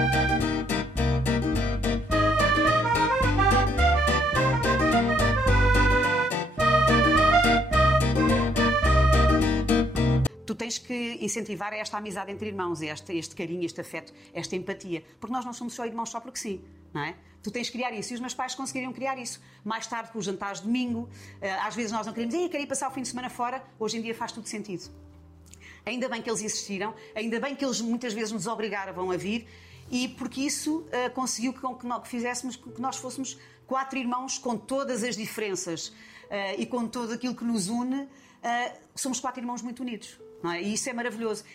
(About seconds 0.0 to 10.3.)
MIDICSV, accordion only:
0, 0, Header, 1, 2, 480
1, 0, Start_track
1, 0, Key_signature, -3, "minor"
1, 0, Tempo, 281294
1, 1643, Time_signature, 4, 2, 24, 8
1, 17523, End_track
2, 0, Start_track
2, 0, Title_t, "Accordion"
2, 0, Program_c, 0, 21
2, 0, Note_on_c, 0, 79, 83
2, 621, Note_off_c, 0, 79, 0
2, 3587, Note_on_c, 0, 75, 74
2, 4059, Note_on_c, 0, 74, 87
2, 4071, Note_off_c, 0, 75, 0
2, 4506, Note_on_c, 0, 75, 84
2, 4548, Note_off_c, 0, 74, 0
2, 4772, Note_off_c, 0, 75, 0
2, 4830, Note_on_c, 0, 70, 75
2, 5289, Note_on_c, 0, 72, 76
2, 5311, Note_off_c, 0, 70, 0
2, 5496, Note_off_c, 0, 72, 0
2, 5502, Note_on_c, 0, 71, 80
2, 5623, Note_off_c, 0, 71, 0
2, 5755, Note_on_c, 0, 67, 89
2, 6205, Note_off_c, 0, 67, 0
2, 6445, Note_on_c, 0, 77, 99
2, 6703, Note_off_c, 0, 77, 0
2, 6732, Note_on_c, 0, 74, 79
2, 7420, Note_on_c, 0, 72, 82
2, 7431, Note_off_c, 0, 74, 0
2, 7697, Note_off_c, 0, 72, 0
2, 7709, Note_on_c, 0, 70, 71
2, 7886, Note_off_c, 0, 70, 0
2, 7923, Note_on_c, 0, 72, 85
2, 8183, Note_on_c, 0, 75, 68
2, 8187, Note_off_c, 0, 72, 0
2, 8382, Note_off_c, 0, 75, 0
2, 8399, Note_on_c, 0, 77, 94
2, 8515, Note_off_c, 0, 77, 0
2, 8666, Note_on_c, 0, 75, 74
2, 8863, Note_off_c, 0, 75, 0
2, 8865, Note_on_c, 0, 74, 75
2, 9130, Note_on_c, 0, 72, 68
2, 9139, Note_off_c, 0, 74, 0
2, 9335, Note_off_c, 0, 72, 0
2, 9344, Note_on_c, 0, 71, 79
2, 10704, Note_off_c, 0, 71, 0
2, 11240, Note_on_c, 0, 75, 85
2, 11734, Note_off_c, 0, 75, 0
2, 11738, Note_on_c, 0, 74, 84
2, 12197, Note_on_c, 0, 75, 91
2, 12223, Note_off_c, 0, 74, 0
2, 12482, Note_off_c, 0, 75, 0
2, 12483, Note_on_c, 0, 77, 92
2, 12926, Note_off_c, 0, 77, 0
2, 13167, Note_on_c, 0, 75, 85
2, 13610, Note_off_c, 0, 75, 0
2, 13924, Note_on_c, 0, 72, 67
2, 14366, Note_off_c, 0, 72, 0
2, 14597, Note_on_c, 0, 74, 82
2, 15059, Note_on_c, 0, 75, 74
2, 15092, Note_off_c, 0, 74, 0
2, 15960, Note_off_c, 0, 75, 0
2, 17523, End_track
0, 0, End_of_file